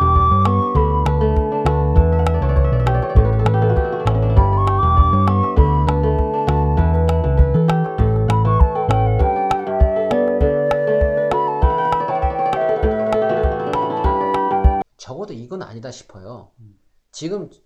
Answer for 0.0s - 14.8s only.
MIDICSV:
0, 0, Header, 1, 5, 480
1, 0, Start_track
1, 0, Tempo, 603622
1, 1558, Time_signature, 4, 2, 24, 8
1, 11785, End_track
2, 0, Start_track
2, 0, Title_t, "Flute"
2, 0, Program_c, 0, 73
2, 0, Note_on_c, 0, 86, 110
2, 363, Note_on_c, 0, 85, 100
2, 375, Note_off_c, 0, 86, 0
2, 606, Note_on_c, 0, 83, 91
2, 618, Note_off_c, 0, 85, 0
2, 840, Note_on_c, 0, 81, 82
2, 852, Note_off_c, 0, 83, 0
2, 2036, Note_off_c, 0, 81, 0
2, 3473, Note_on_c, 0, 83, 98
2, 3637, Note_on_c, 0, 85, 94
2, 3649, Note_off_c, 0, 83, 0
2, 3803, Note_on_c, 0, 86, 108
2, 3814, Note_off_c, 0, 85, 0
2, 4193, Note_on_c, 0, 85, 100
2, 4205, Note_off_c, 0, 86, 0
2, 4430, Note_off_c, 0, 85, 0
2, 4435, Note_on_c, 0, 83, 93
2, 4675, Note_on_c, 0, 81, 86
2, 4687, Note_off_c, 0, 83, 0
2, 5875, Note_off_c, 0, 81, 0
2, 6604, Note_on_c, 0, 83, 83
2, 6721, Note_off_c, 0, 83, 0
2, 6727, Note_on_c, 0, 85, 99
2, 6838, Note_on_c, 0, 81, 92
2, 6850, Note_off_c, 0, 85, 0
2, 6962, Note_on_c, 0, 79, 78
2, 6974, Note_off_c, 0, 81, 0
2, 7070, Note_off_c, 0, 79, 0
2, 7074, Note_on_c, 0, 79, 93
2, 7206, Note_on_c, 0, 78, 86
2, 7218, Note_off_c, 0, 79, 0
2, 7323, Note_on_c, 0, 79, 102
2, 7334, Note_off_c, 0, 78, 0
2, 7626, Note_on_c, 0, 78, 69
2, 7638, Note_off_c, 0, 79, 0
2, 7685, Note_on_c, 0, 76, 96
2, 7697, Note_off_c, 0, 78, 0
2, 8042, Note_on_c, 0, 74, 96
2, 8054, Note_off_c, 0, 76, 0
2, 8271, Note_off_c, 0, 74, 0
2, 8276, Note_on_c, 0, 74, 99
2, 9004, Note_on_c, 0, 83, 104
2, 9016, Note_off_c, 0, 74, 0
2, 9127, Note_on_c, 0, 81, 94
2, 9139, Note_off_c, 0, 83, 0
2, 9246, Note_on_c, 0, 83, 104
2, 9258, Note_off_c, 0, 81, 0
2, 9621, Note_on_c, 0, 79, 100
2, 9633, Note_off_c, 0, 83, 0
2, 9699, Note_off_c, 0, 79, 0
2, 9705, Note_on_c, 0, 79, 86
2, 9792, Note_off_c, 0, 79, 0
2, 9808, Note_on_c, 0, 79, 101
2, 9991, Note_on_c, 0, 76, 101
2, 10003, Note_off_c, 0, 79, 0
2, 10149, Note_off_c, 0, 76, 0
2, 10154, Note_on_c, 0, 78, 66
2, 10217, Note_on_c, 0, 76, 94
2, 10229, Note_off_c, 0, 78, 0
2, 10720, Note_off_c, 0, 76, 0
2, 10928, Note_on_c, 0, 83, 100
2, 11047, Note_off_c, 0, 83, 0
2, 11066, Note_on_c, 0, 81, 92
2, 11177, Note_on_c, 0, 83, 102
2, 11188, Note_off_c, 0, 81, 0
2, 11544, Note_on_c, 0, 79, 94
2, 11556, Note_off_c, 0, 83, 0
2, 11785, Note_off_c, 0, 79, 0
2, 11785, End_track
3, 0, Start_track
3, 0, Title_t, "Kora"
3, 0, Program_c, 1, 46
3, 0, Note_on_c, 1, 62, 70
3, 0, Note_on_c, 1, 64, 62
3, 0, Note_on_c, 1, 67, 61
3, 0, Note_on_c, 1, 69, 65
3, 0, Note_on_c, 1, 74, 60
3, 11, Note_on_c, 1, 43, 75
3, 118, Note_off_c, 1, 74, 0
3, 121, Note_on_c, 1, 74, 63
3, 250, Note_on_c, 1, 73, 64
3, 298, Note_off_c, 1, 62, 0
3, 362, Note_on_c, 1, 59, 76
3, 398, Note_off_c, 1, 69, 0
3, 597, Note_on_c, 1, 50, 81
3, 597, Note_on_c, 1, 62, 69
3, 641, Note_off_c, 1, 43, 0
3, 645, Note_off_c, 1, 73, 0
3, 784, Note_off_c, 1, 64, 0
3, 838, Note_on_c, 1, 71, 69
3, 961, Note_on_c, 1, 57, 79
3, 1002, Note_off_c, 1, 74, 0
3, 1008, Note_off_c, 1, 67, 0
3, 1203, Note_off_c, 1, 62, 0
3, 1207, Note_on_c, 1, 62, 59
3, 1313, Note_off_c, 1, 71, 0
3, 1316, Note_on_c, 1, 66, 73
3, 1316, Note_on_c, 1, 71, 60
3, 1556, Note_on_c, 1, 52, 82
3, 1598, Note_off_c, 1, 50, 0
3, 1688, Note_on_c, 1, 76, 69
3, 1741, Note_on_c, 1, 78, 69
3, 1795, Note_off_c, 1, 76, 0
3, 1798, Note_on_c, 1, 76, 72
3, 1844, Note_off_c, 1, 59, 0
3, 1861, Note_on_c, 1, 74, 72
3, 1914, Note_off_c, 1, 52, 0
3, 1924, Note_on_c, 1, 52, 72
3, 1925, Note_on_c, 1, 73, 73
3, 1972, Note_off_c, 1, 62, 0
3, 1976, Note_off_c, 1, 74, 0
3, 1980, Note_on_c, 1, 74, 69
3, 2031, Note_off_c, 1, 73, 0
3, 2034, Note_on_c, 1, 73, 65
3, 2099, Note_off_c, 1, 76, 0
3, 2102, Note_on_c, 1, 76, 71
3, 2164, Note_off_c, 1, 74, 0
3, 2168, Note_on_c, 1, 74, 72
3, 2215, Note_off_c, 1, 73, 0
3, 2219, Note_off_c, 1, 76, 0
3, 2223, Note_on_c, 1, 76, 66
3, 2276, Note_on_c, 1, 67, 73
3, 2278, Note_on_c, 1, 73, 72
3, 2294, Note_off_c, 1, 71, 0
3, 2324, Note_off_c, 1, 66, 0
3, 2324, Note_off_c, 1, 78, 0
3, 2326, Note_off_c, 1, 74, 0
3, 2342, Note_on_c, 1, 74, 67
3, 2404, Note_off_c, 1, 73, 0
3, 2407, Note_on_c, 1, 73, 72
3, 2458, Note_off_c, 1, 74, 0
3, 2461, Note_on_c, 1, 74, 70
3, 2512, Note_off_c, 1, 73, 0
3, 2515, Note_on_c, 1, 45, 78
3, 2515, Note_on_c, 1, 73, 71
3, 2549, Note_off_c, 1, 57, 0
3, 2555, Note_off_c, 1, 52, 0
3, 2582, Note_on_c, 1, 71, 70
3, 2643, Note_off_c, 1, 71, 0
3, 2646, Note_on_c, 1, 71, 67
3, 2698, Note_on_c, 1, 69, 71
3, 2746, Note_off_c, 1, 71, 0
3, 2750, Note_on_c, 1, 71, 69
3, 2809, Note_off_c, 1, 67, 0
3, 2813, Note_on_c, 1, 67, 73
3, 2875, Note_off_c, 1, 69, 0
3, 2876, Note_on_c, 1, 52, 77
3, 2878, Note_on_c, 1, 69, 73
3, 2937, Note_on_c, 1, 66, 77
3, 2984, Note_off_c, 1, 67, 0
3, 2990, Note_on_c, 1, 67, 72
3, 3045, Note_off_c, 1, 76, 0
3, 3058, Note_on_c, 1, 64, 68
3, 3116, Note_off_c, 1, 66, 0
3, 3120, Note_on_c, 1, 66, 74
3, 3167, Note_off_c, 1, 67, 0
3, 3178, Note_on_c, 1, 62, 72
3, 3226, Note_off_c, 1, 73, 0
3, 3230, Note_off_c, 1, 64, 0
3, 3232, Note_on_c, 1, 61, 77
3, 3233, Note_on_c, 1, 64, 70
3, 3279, Note_off_c, 1, 74, 0
3, 3293, Note_off_c, 1, 61, 0
3, 3297, Note_on_c, 1, 61, 65
3, 3344, Note_off_c, 1, 62, 0
3, 3359, Note_on_c, 1, 62, 68
3, 3413, Note_off_c, 1, 64, 0
3, 3416, Note_on_c, 1, 64, 68
3, 3472, Note_on_c, 1, 43, 84
3, 3472, Note_on_c, 1, 74, 72
3, 3514, Note_off_c, 1, 45, 0
3, 3514, Note_off_c, 1, 52, 0
3, 3519, Note_off_c, 1, 61, 0
3, 3519, Note_off_c, 1, 66, 0
3, 3596, Note_off_c, 1, 74, 0
3, 3599, Note_on_c, 1, 74, 63
3, 3711, Note_on_c, 1, 67, 66
3, 3727, Note_off_c, 1, 71, 0
3, 3830, Note_off_c, 1, 43, 0
3, 3840, Note_on_c, 1, 43, 77
3, 3926, Note_off_c, 1, 69, 0
3, 3944, Note_off_c, 1, 74, 0
3, 3947, Note_on_c, 1, 74, 71
3, 4079, Note_on_c, 1, 73, 63
3, 4127, Note_off_c, 1, 62, 0
3, 4191, Note_on_c, 1, 59, 79
3, 4318, Note_on_c, 1, 76, 64
3, 4425, Note_on_c, 1, 50, 83
3, 4427, Note_on_c, 1, 62, 66
3, 4473, Note_off_c, 1, 43, 0
3, 4473, Note_off_c, 1, 73, 0
3, 4662, Note_off_c, 1, 64, 0
3, 4668, Note_on_c, 1, 71, 69
3, 4797, Note_on_c, 1, 57, 78
3, 4828, Note_off_c, 1, 74, 0
3, 4834, Note_off_c, 1, 67, 0
3, 5035, Note_off_c, 1, 62, 0
3, 5038, Note_on_c, 1, 62, 62
3, 5141, Note_off_c, 1, 76, 0
3, 5144, Note_off_c, 1, 71, 0
3, 5144, Note_on_c, 1, 66, 78
3, 5148, Note_on_c, 1, 71, 64
3, 5381, Note_off_c, 1, 71, 0
3, 5384, Note_on_c, 1, 52, 89
3, 5384, Note_on_c, 1, 71, 74
3, 5434, Note_off_c, 1, 50, 0
3, 5514, Note_off_c, 1, 71, 0
3, 5517, Note_on_c, 1, 71, 59
3, 5628, Note_on_c, 1, 64, 61
3, 5673, Note_off_c, 1, 59, 0
3, 5745, Note_off_c, 1, 52, 0
3, 5755, Note_on_c, 1, 52, 72
3, 5861, Note_off_c, 1, 71, 0
3, 5864, Note_on_c, 1, 71, 66
3, 5997, Note_on_c, 1, 69, 62
3, 6108, Note_on_c, 1, 67, 76
3, 6155, Note_off_c, 1, 66, 0
3, 6236, Note_on_c, 1, 73, 59
3, 6284, Note_off_c, 1, 62, 0
3, 6345, Note_off_c, 1, 69, 0
3, 6348, Note_on_c, 1, 45, 78
3, 6349, Note_on_c, 1, 69, 69
3, 6385, Note_off_c, 1, 57, 0
3, 6395, Note_off_c, 1, 52, 0
3, 6587, Note_on_c, 1, 78, 66
3, 6634, Note_off_c, 1, 67, 0
3, 6718, Note_on_c, 1, 52, 75
3, 6841, Note_off_c, 1, 71, 0
3, 6874, Note_off_c, 1, 64, 0
3, 6957, Note_off_c, 1, 69, 0
3, 6960, Note_on_c, 1, 69, 62
3, 7066, Note_off_c, 1, 78, 0
3, 7069, Note_on_c, 1, 61, 71
3, 7069, Note_on_c, 1, 78, 65
3, 7148, Note_off_c, 1, 73, 0
3, 7310, Note_on_c, 1, 43, 84
3, 7312, Note_on_c, 1, 71, 75
3, 7357, Note_off_c, 1, 45, 0
3, 7357, Note_off_c, 1, 52, 0
3, 7443, Note_on_c, 1, 74, 64
3, 7491, Note_off_c, 1, 61, 0
3, 7553, Note_on_c, 1, 67, 65
3, 7601, Note_off_c, 1, 78, 0
3, 7678, Note_off_c, 1, 43, 0
3, 7687, Note_on_c, 1, 43, 72
3, 7790, Note_off_c, 1, 74, 0
3, 7794, Note_on_c, 1, 74, 68
3, 7918, Note_off_c, 1, 69, 0
3, 7921, Note_on_c, 1, 69, 63
3, 8035, Note_on_c, 1, 59, 78
3, 8277, Note_on_c, 1, 50, 83
3, 8278, Note_on_c, 1, 62, 68
3, 8289, Note_off_c, 1, 71, 0
3, 8319, Note_off_c, 1, 43, 0
3, 8517, Note_on_c, 1, 71, 70
3, 8644, Note_off_c, 1, 62, 0
3, 8646, Note_on_c, 1, 57, 78
3, 8647, Note_on_c, 1, 62, 66
3, 8675, Note_off_c, 1, 74, 0
3, 8676, Note_off_c, 1, 67, 0
3, 8881, Note_off_c, 1, 71, 0
3, 8884, Note_on_c, 1, 71, 63
3, 8969, Note_off_c, 1, 69, 0
3, 8996, Note_on_c, 1, 66, 81
3, 8996, Note_on_c, 1, 69, 63
3, 9238, Note_on_c, 1, 52, 80
3, 9239, Note_on_c, 1, 79, 67
3, 9280, Note_off_c, 1, 50, 0
3, 9287, Note_off_c, 1, 66, 0
3, 9304, Note_on_c, 1, 78, 72
3, 9365, Note_off_c, 1, 79, 0
3, 9368, Note_on_c, 1, 79, 72
3, 9420, Note_off_c, 1, 78, 0
3, 9423, Note_on_c, 1, 78, 70
3, 9479, Note_on_c, 1, 76, 71
3, 9517, Note_off_c, 1, 59, 0
3, 9543, Note_on_c, 1, 74, 72
3, 9597, Note_off_c, 1, 52, 0
3, 9607, Note_on_c, 1, 52, 73
3, 9607, Note_on_c, 1, 73, 73
3, 9655, Note_off_c, 1, 62, 0
3, 9658, Note_off_c, 1, 74, 0
3, 9661, Note_on_c, 1, 74, 69
3, 9714, Note_off_c, 1, 76, 0
3, 9717, Note_on_c, 1, 76, 69
3, 9779, Note_off_c, 1, 74, 0
3, 9782, Note_on_c, 1, 74, 70
3, 9830, Note_off_c, 1, 73, 0
3, 9851, Note_on_c, 1, 73, 69
3, 9861, Note_off_c, 1, 71, 0
3, 9902, Note_off_c, 1, 74, 0
3, 9905, Note_on_c, 1, 74, 74
3, 9957, Note_off_c, 1, 73, 0
3, 9960, Note_on_c, 1, 67, 79
3, 9960, Note_on_c, 1, 73, 72
3, 10008, Note_off_c, 1, 78, 0
3, 10027, Note_on_c, 1, 71, 71
3, 10044, Note_off_c, 1, 69, 0
3, 10088, Note_on_c, 1, 69, 72
3, 10109, Note_off_c, 1, 79, 0
3, 10143, Note_off_c, 1, 71, 0
3, 10146, Note_on_c, 1, 71, 76
3, 10201, Note_off_c, 1, 69, 0
3, 10202, Note_on_c, 1, 45, 88
3, 10204, Note_on_c, 1, 69, 67
3, 10234, Note_off_c, 1, 57, 0
3, 10242, Note_off_c, 1, 52, 0
3, 10263, Note_off_c, 1, 71, 0
3, 10266, Note_on_c, 1, 71, 73
3, 10329, Note_off_c, 1, 73, 0
3, 10332, Note_on_c, 1, 73, 67
3, 10380, Note_off_c, 1, 74, 0
3, 10385, Note_off_c, 1, 71, 0
3, 10388, Note_on_c, 1, 71, 68
3, 10445, Note_off_c, 1, 69, 0
3, 10448, Note_on_c, 1, 69, 74
3, 10505, Note_off_c, 1, 67, 0
3, 10509, Note_on_c, 1, 67, 75
3, 10539, Note_off_c, 1, 76, 0
3, 10570, Note_on_c, 1, 52, 82
3, 10574, Note_on_c, 1, 66, 78
3, 10625, Note_off_c, 1, 69, 0
3, 10628, Note_on_c, 1, 69, 76
3, 10681, Note_off_c, 1, 67, 0
3, 10684, Note_on_c, 1, 67, 67
3, 10732, Note_off_c, 1, 66, 0
3, 10748, Note_on_c, 1, 66, 68
3, 10811, Note_on_c, 1, 64, 71
3, 10866, Note_on_c, 1, 62, 69
3, 10913, Note_off_c, 1, 73, 0
3, 10920, Note_off_c, 1, 64, 0
3, 10922, Note_on_c, 1, 61, 77
3, 10924, Note_on_c, 1, 64, 67
3, 10986, Note_off_c, 1, 66, 0
3, 10989, Note_on_c, 1, 66, 68
3, 11037, Note_off_c, 1, 67, 0
3, 11050, Note_off_c, 1, 64, 0
3, 11053, Note_on_c, 1, 64, 75
3, 11103, Note_off_c, 1, 62, 0
3, 11106, Note_on_c, 1, 62, 71
3, 11164, Note_off_c, 1, 71, 0
3, 11165, Note_on_c, 1, 43, 89
3, 11167, Note_on_c, 1, 71, 75
3, 11205, Note_off_c, 1, 45, 0
3, 11205, Note_off_c, 1, 52, 0
3, 11212, Note_off_c, 1, 66, 0
3, 11296, Note_on_c, 1, 74, 67
3, 11343, Note_off_c, 1, 61, 0
3, 11402, Note_on_c, 1, 67, 67
3, 11526, Note_off_c, 1, 43, 0
3, 11535, Note_on_c, 1, 43, 83
3, 11640, Note_off_c, 1, 74, 0
3, 11643, Note_on_c, 1, 74, 69
3, 11676, Note_off_c, 1, 69, 0
3, 11785, Note_off_c, 1, 43, 0
3, 11785, Note_off_c, 1, 62, 0
3, 11785, Note_off_c, 1, 64, 0
3, 11785, Note_off_c, 1, 67, 0
3, 11785, Note_off_c, 1, 71, 0
3, 11785, Note_off_c, 1, 74, 0
3, 11785, End_track
4, 0, Start_track
4, 0, Title_t, "Picked electric bass"
4, 0, Program_c, 2, 34
4, 9, Note_on_c, 2, 28, 78
4, 225, Note_off_c, 2, 28, 0
4, 246, Note_on_c, 2, 43, 92
4, 463, Note_off_c, 2, 43, 0
4, 595, Note_on_c, 2, 38, 98
4, 812, Note_off_c, 2, 38, 0
4, 838, Note_on_c, 2, 38, 81
4, 1052, Note_off_c, 2, 38, 0
4, 1313, Note_on_c, 2, 38, 86
4, 1529, Note_off_c, 2, 38, 0
4, 1551, Note_on_c, 2, 40, 92
4, 1883, Note_off_c, 2, 40, 0
4, 1919, Note_on_c, 2, 37, 80
4, 2136, Note_off_c, 2, 37, 0
4, 2162, Note_on_c, 2, 35, 90
4, 2378, Note_off_c, 2, 35, 0
4, 2506, Note_on_c, 2, 33, 94
4, 2724, Note_off_c, 2, 33, 0
4, 2745, Note_on_c, 2, 33, 87
4, 2963, Note_off_c, 2, 33, 0
4, 3224, Note_on_c, 2, 33, 88
4, 3443, Note_off_c, 2, 33, 0
4, 3465, Note_on_c, 2, 31, 92
4, 3799, Note_off_c, 2, 31, 0
4, 3839, Note_on_c, 2, 28, 86
4, 4055, Note_off_c, 2, 28, 0
4, 4078, Note_on_c, 2, 43, 99
4, 4295, Note_off_c, 2, 43, 0
4, 4431, Note_on_c, 2, 38, 98
4, 4647, Note_off_c, 2, 38, 0
4, 4669, Note_on_c, 2, 38, 88
4, 4886, Note_off_c, 2, 38, 0
4, 5151, Note_on_c, 2, 38, 90
4, 5367, Note_off_c, 2, 38, 0
4, 5389, Note_on_c, 2, 40, 94
4, 5722, Note_off_c, 2, 40, 0
4, 5762, Note_on_c, 2, 37, 78
4, 5978, Note_off_c, 2, 37, 0
4, 6000, Note_on_c, 2, 52, 92
4, 6217, Note_off_c, 2, 52, 0
4, 6350, Note_on_c, 2, 33, 101
4, 6567, Note_off_c, 2, 33, 0
4, 6588, Note_on_c, 2, 33, 85
4, 6806, Note_off_c, 2, 33, 0
4, 7065, Note_on_c, 2, 33, 92
4, 7285, Note_off_c, 2, 33, 0
4, 11785, End_track
5, 0, Start_track
5, 0, Title_t, "Calabash"
5, 124, Note_on_c, 9, 36, 62
5, 203, Note_off_c, 9, 36, 0
5, 361, Note_on_c, 9, 38, 63
5, 441, Note_off_c, 9, 38, 0
5, 497, Note_on_c, 9, 38, 20
5, 576, Note_off_c, 9, 38, 0
5, 600, Note_on_c, 9, 36, 63
5, 680, Note_off_c, 9, 36, 0
5, 845, Note_on_c, 9, 38, 68
5, 925, Note_off_c, 9, 38, 0
5, 1085, Note_on_c, 9, 36, 64
5, 1085, Note_on_c, 9, 38, 21
5, 1165, Note_off_c, 9, 36, 0
5, 1165, Note_off_c, 9, 38, 0
5, 1323, Note_on_c, 9, 38, 68
5, 1403, Note_off_c, 9, 38, 0
5, 1565, Note_on_c, 9, 36, 65
5, 1565, Note_on_c, 9, 38, 22
5, 1645, Note_off_c, 9, 36, 0
5, 1645, Note_off_c, 9, 38, 0
5, 1802, Note_on_c, 9, 38, 67
5, 1881, Note_off_c, 9, 38, 0
5, 2041, Note_on_c, 9, 36, 63
5, 2121, Note_off_c, 9, 36, 0
5, 2281, Note_on_c, 9, 38, 65
5, 2361, Note_off_c, 9, 38, 0
5, 2405, Note_on_c, 9, 38, 21
5, 2485, Note_off_c, 9, 38, 0
5, 2517, Note_on_c, 9, 36, 69
5, 2596, Note_off_c, 9, 36, 0
5, 2753, Note_on_c, 9, 38, 68
5, 2833, Note_off_c, 9, 38, 0
5, 2996, Note_on_c, 9, 36, 65
5, 2996, Note_on_c, 9, 38, 22
5, 3076, Note_off_c, 9, 36, 0
5, 3076, Note_off_c, 9, 38, 0
5, 3239, Note_on_c, 9, 38, 64
5, 3318, Note_off_c, 9, 38, 0
5, 3478, Note_on_c, 9, 36, 62
5, 3478, Note_on_c, 9, 38, 18
5, 3557, Note_off_c, 9, 36, 0
5, 3557, Note_off_c, 9, 38, 0
5, 3717, Note_on_c, 9, 38, 61
5, 3797, Note_off_c, 9, 38, 0
5, 3959, Note_on_c, 9, 36, 61
5, 4038, Note_off_c, 9, 36, 0
5, 4196, Note_on_c, 9, 38, 58
5, 4275, Note_off_c, 9, 38, 0
5, 4329, Note_on_c, 9, 38, 20
5, 4408, Note_off_c, 9, 38, 0
5, 4437, Note_on_c, 9, 36, 64
5, 4517, Note_off_c, 9, 36, 0
5, 4680, Note_on_c, 9, 38, 60
5, 4760, Note_off_c, 9, 38, 0
5, 4920, Note_on_c, 9, 36, 63
5, 4920, Note_on_c, 9, 38, 19
5, 4999, Note_off_c, 9, 36, 0
5, 4999, Note_off_c, 9, 38, 0
5, 5157, Note_on_c, 9, 38, 64
5, 5237, Note_off_c, 9, 38, 0
5, 5397, Note_on_c, 9, 36, 61
5, 5397, Note_on_c, 9, 38, 19
5, 5476, Note_off_c, 9, 36, 0
5, 5476, Note_off_c, 9, 38, 0
5, 5529, Note_on_c, 9, 38, 22
5, 5609, Note_off_c, 9, 38, 0
5, 5639, Note_on_c, 9, 38, 64
5, 5718, Note_off_c, 9, 38, 0
5, 5877, Note_on_c, 9, 36, 64
5, 5956, Note_off_c, 9, 36, 0
5, 6010, Note_on_c, 9, 38, 19
5, 6090, Note_off_c, 9, 38, 0
5, 6119, Note_on_c, 9, 38, 67
5, 6199, Note_off_c, 9, 38, 0
5, 6250, Note_on_c, 9, 38, 20
5, 6330, Note_off_c, 9, 38, 0
5, 6359, Note_on_c, 9, 36, 67
5, 6438, Note_off_c, 9, 36, 0
5, 6490, Note_on_c, 9, 38, 20
5, 6569, Note_off_c, 9, 38, 0
5, 6600, Note_on_c, 9, 38, 66
5, 6679, Note_off_c, 9, 38, 0
5, 6844, Note_on_c, 9, 36, 69
5, 6924, Note_off_c, 9, 36, 0
5, 7083, Note_on_c, 9, 38, 70
5, 7163, Note_off_c, 9, 38, 0
5, 7319, Note_on_c, 9, 36, 75
5, 7319, Note_on_c, 9, 38, 23
5, 7399, Note_off_c, 9, 36, 0
5, 7399, Note_off_c, 9, 38, 0
5, 7563, Note_on_c, 9, 38, 73
5, 7643, Note_off_c, 9, 38, 0
5, 7800, Note_on_c, 9, 36, 64
5, 7879, Note_off_c, 9, 36, 0
5, 8040, Note_on_c, 9, 38, 67
5, 8119, Note_off_c, 9, 38, 0
5, 8173, Note_on_c, 9, 38, 22
5, 8253, Note_off_c, 9, 38, 0
5, 8275, Note_on_c, 9, 36, 64
5, 8355, Note_off_c, 9, 36, 0
5, 8518, Note_on_c, 9, 38, 64
5, 8597, Note_off_c, 9, 38, 0
5, 8756, Note_on_c, 9, 36, 65
5, 8756, Note_on_c, 9, 38, 19
5, 8836, Note_off_c, 9, 36, 0
5, 8836, Note_off_c, 9, 38, 0
5, 8998, Note_on_c, 9, 38, 61
5, 9077, Note_off_c, 9, 38, 0
5, 9246, Note_on_c, 9, 36, 56
5, 9246, Note_on_c, 9, 38, 18
5, 9325, Note_off_c, 9, 36, 0
5, 9325, Note_off_c, 9, 38, 0
5, 9483, Note_on_c, 9, 38, 60
5, 9562, Note_off_c, 9, 38, 0
5, 9724, Note_on_c, 9, 36, 56
5, 9804, Note_off_c, 9, 36, 0
5, 9963, Note_on_c, 9, 38, 59
5, 10043, Note_off_c, 9, 38, 0
5, 10093, Note_on_c, 9, 38, 18
5, 10173, Note_off_c, 9, 38, 0
5, 10199, Note_on_c, 9, 36, 59
5, 10278, Note_off_c, 9, 36, 0
5, 10437, Note_on_c, 9, 38, 59
5, 10517, Note_off_c, 9, 38, 0
5, 10683, Note_on_c, 9, 36, 59
5, 10683, Note_on_c, 9, 38, 18
5, 10762, Note_off_c, 9, 36, 0
5, 10762, Note_off_c, 9, 38, 0
5, 10921, Note_on_c, 9, 38, 57
5, 11001, Note_off_c, 9, 38, 0
5, 11166, Note_on_c, 9, 36, 62
5, 11166, Note_on_c, 9, 38, 19
5, 11246, Note_off_c, 9, 36, 0
5, 11246, Note_off_c, 9, 38, 0
5, 11407, Note_on_c, 9, 38, 60
5, 11486, Note_off_c, 9, 38, 0
5, 11645, Note_on_c, 9, 36, 64
5, 11724, Note_off_c, 9, 36, 0
5, 11785, End_track
0, 0, End_of_file